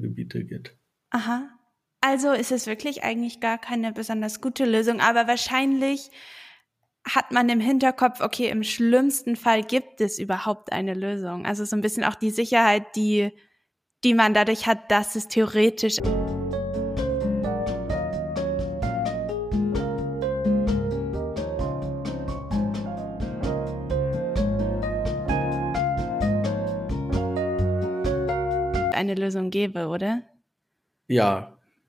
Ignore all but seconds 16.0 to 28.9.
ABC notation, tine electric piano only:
X:1
M:4/4
L:1/8
Q:1/4=130
K:Db
V:1 name="Tine electric piano"
=A2 d2 c2 =d2 | e2 d2 f e A2 | B2 c2 B3 d- | d6 z2 |
z2 c2 d2 e2 | a2 f2 e d2 z | z e3 d f2 f |]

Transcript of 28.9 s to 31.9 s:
eine Lösung gäbe, oder? Ja.